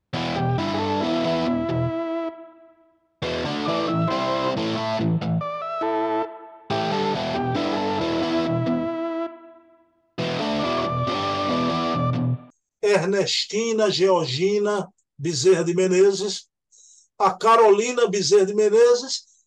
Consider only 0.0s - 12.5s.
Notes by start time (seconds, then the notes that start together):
0.13 E2 B2 E3
0.36 E2 B2 G4
0.58 G2 D3 G3 E4
0.74 G#4
0.79 A4
1.01 E2 B2 E3 E4
1.25 E3 B3 E4
1.46 E2 B2
1.69 E2 B2
3.23 E2 B2 E3
3.45 D3 A3 D4
3.66 A2 E3 A3 D5
3.88 A2 E3 E5
4.07 C3 E4 C5
4.11 G3 C4
4.57 A2 E3 A3
4.76 A3 E4 A4
4.99 A2 E3
5.22 A2 E3
5.41 D5
5.62 E5
5.81 E4 A4
6.70 A2 E3 A3 G4
6.91 G2 D3 G3 A4
7.15 E2 B2 E3
7.34 E2 B2 G4
7.55 G2 D3 G3 E4
7.73 G#4 A4
7.98 E2 B2 E3 E4
8.22 E3 B3 E4
8.45 E2 B2
8.66 E2 B2
10.18 E2 B2 E3
10.39 D3 A3 D4
10.59 D5
10.64 E2 B2 E3
10.78 C#5
10.82 E2 B2 D5
11.07 G2 D3 G3
11.48 E2 B2 E3
11.70 E3 B3 E4
11.94 E2 B2
12.14 E2 B2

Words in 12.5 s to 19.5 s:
Ernestina Georgina Bezerra de Menezes, a Carolina Bezerra de Menezes